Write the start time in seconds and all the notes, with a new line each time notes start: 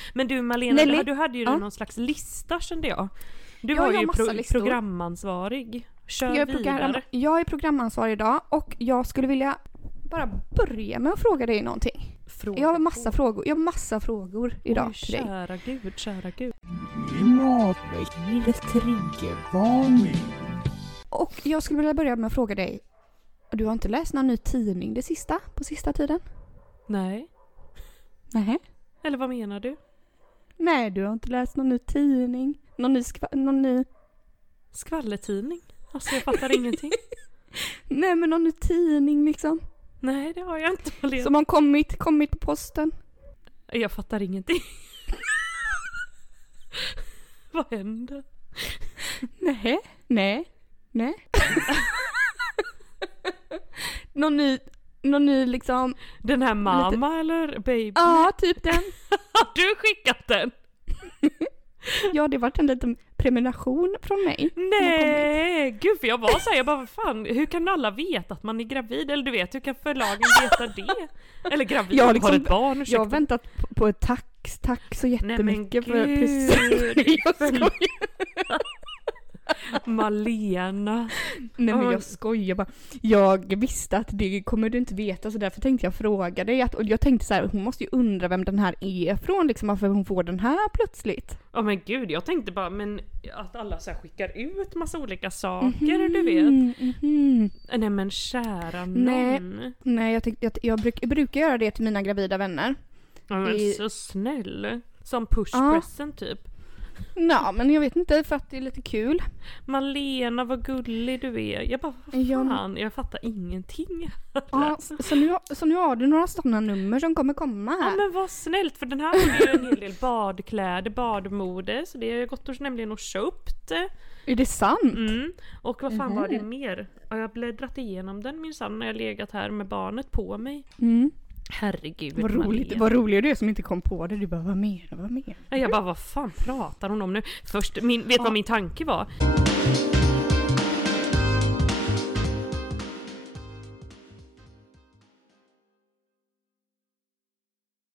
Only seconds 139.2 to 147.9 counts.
Already playing: A#3 C4 D4 D#4 G4 A#4 C5 D5
139.37 C2, kick, closed hi-hat
139.46 D4 D#4 G4 C5, snare, clap, closed hi-hat, tambourine
139.65 C3
139.74 open hi-hat, tambourine
139.93 C2 D#4 A#4 C5, snare, closed hi-hat
140.02 C3 D4 D#4 G4 A#4, kick, closed hi-hat, tambourine
140.30 D#4 A#4 C5, muted fingered electric bass stroke, kick, closed hi-hat, tambourine
140.49 C3, closed hi-hat
140.57 D4 D#4 G4 A#4, snare, clap, closed hi-hat, tambourine
140.85 D#4 A#4 C5, snare, open hi-hat, tambourine
141.04 closed hi-hat
141.13 G#1 G#3 C4 D#4 G4 G#4 A#4 C5, kick, closed hi-hat, tambourine
141.41 closed hi-hat
141.60 G#1, kick, closed hi-hat
141.68 C4 D#4 G4 A#4, muted fingered electric bass stroke, snare, clap, closed hi-hat, tambourine
141.88 G#2
141.97 open hi-hat, tambourine
142.15 G#1 G4 G#4 C5, snare, closed hi-hat
142.24 G#2 C4 D#4 G4 C5, kick, closed hi-hat, tambourine
142.52 G4 G#4 C5, muted fingered electric bass stroke, kick, closed hi-hat, tambourine
142.71 G#2, kick, closed hi-hat
142.80 C4 D#4 G4 A#4, snare, clap, closed hi-hat, tambourine
143.07 snare, open hi-hat, tambourine
143.26 closed hi-hat
143.35 G#1 C4 D#4 G4 G#4 A#4 C5, kick, closed hi-hat, tambourine
143.63 closed hi-hat
143.82 G#1, kick, closed hi-hat
143.91 C4 D#4 G4 C5, snare, clap, closed hi-hat, tambourine
144.10 G#2
144.19 kick, open hi-hat, tambourine
144.37 G#1 G4 G#4 C5, snare, closed hi-hat
144.46 G#2 C4 D#4 G4 A#4, kick, closed hi-hat, tambourine
144.74 G4 G#4 C5 A#5, muted fingered electric bass stroke, kick, closed hi-hat, tambourine
144.93 G#2, closed hi-hat
145.02 G#5, snare, clap, closed hi-hat, tambourine
145.21 C5 G#5
145.29 G4 G#4 C5 D#5 F5, snare, open hi-hat, tambourine
145.48 A#4 G5, closed hi-hat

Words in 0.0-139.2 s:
Men du Malena, Nelly? du hade ju Ja. någon slags lista kände jag. Du Ja, var jag har ju pro- listor. programansvarig. Kör Jag är, vidare. program, jag är programansvarig idag och jag skulle vilja bara börja med att fråga dig någonting. Fråga Jag har massa frågor, jag har massa frågor idag Oj, till dig. kära gud, kära gud. Och jag skulle vilja börja med att fråga dig. Du har inte läst någon ny tidning det sista, på sista tiden? Nej, Nej. eller vad menar du? Nej, du har inte läst någon ny tidning? Någon ny, skva- någon ny... Skvallertidning? Alltså jag fattar ingenting. Nej men någon tidning liksom. Nej det har jag inte Malena. Som har kommit, kommit på posten. Jag fattar ingenting. Vad händer? Nej, nej, nej. någon ny, någon ny liksom, Den här mamma eller baby? ja typ den. Har du skickat den? Ja det vart en liten prenumeration från mig. Nej, gud för jag var såhär, jag bara vad fan, hur kan alla veta att man är gravid? Eller du vet, hur kan förlagen veta det? Eller gravid, Jag liksom- har ett barn, Jag ursäkta. har väntat på- ett tack, tack så jättemycket för gud. precis. Jag skojar. Malena. Nej men Ja. jag skojar bara. Jag visste att det kommer du inte veta så därför tänkte jag fråga dig. Att, och jag tänkte så här, hon måste ju undra vem den här är från liksom varför hon får den här plötsligt. Ja men gud, jag tänkte bara men att alla så här skickar ut massa olika saker, du vet. Mm, mhm. Nej men kära Nej. nån. Nej jag, tänkte, jag, jag, bruk, jag brukar göra det till mina gravida vänner. Ja, men I- så snäll. Som push Ja. present typ. Ja men jag vet inte för att det är lite kul. Malena vad gullig du är. Jag bara vad Ja. fan, jag fattar ingenting. Ja, så, nu, så nu har du några sådana nummer som kommer komma Ja här. men vad snällt för den här har ju en hel del badkläder, badmode så det har jag gått och nämligen och köpt. Är det sant? Mm. Och vad fan var det Mhm. mer? Ja, jag har bläddrat igenom den minsann när jag legat här med barnet på mig. Mm. Herregud Vad roligt, vad rolig du är som inte kom på det. Du bara, vad menar vad Ja, Jag bara, vad fan pratar hon om nu? Först, min, vet du vad min tanke var?